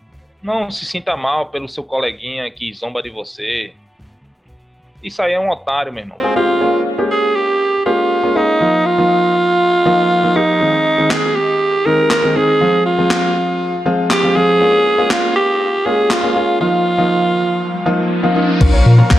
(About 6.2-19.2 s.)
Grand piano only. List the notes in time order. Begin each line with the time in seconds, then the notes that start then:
6.23 G#3 C4 F4 G#4
6.36 G#3 C4 F4 G4
6.61 G#3 A#3 C#4 F4
6.98 G#3 A#3 C#4 G4
7.86 G#3 A#3 C#4 G4
8.23 G#3 A#3 C#4 F4
8.35 G#3 A#3 C#4 F4
8.61 F3 A#3 D#4 F4
8.98 F3 A#3 D#4 F4
9.86 F3 A#3 D#4 F4
10.23 F3 A#3 D#4 F4
10.35 F3 A#3 D#4 G4
10.61 D#3 G#3 C4 D#4
10.98 D#3 G#3 C4 D#4
11.86 D#3 G#3 C4 D#4
12.23 D#3 G#3 C4 D#4
12.36 D#3 G#3 C4 D#4
12.61 F3 G#3 C4 F4
12.98 F3 G#3 C4 F4
13.86 F3 G#3 C4 F4
14.23 F3 G#3 C4 F4
14.35 F3 G#3 C4 F4
14.60 G#3 A#3 C#4 F4
14.98 G#3 A#3 C#4 F4
15.86 G#3 A#3 C#4 F4
16.23 G#3 A#3 C#4 F4
16.35 G#3 A#3 C#4 F4
16.60 F3 A#3 D#4 F4
16.98 F3 A#3 D#4 F4
17.86 F3 A#3 D#4 F4
18.23 F3 A#3 D#4 F4
18.36 F3 A#3 D#4 F4
18.61 F3 A#3 C#4 F4
18.98 F3 A#3 C#4 F4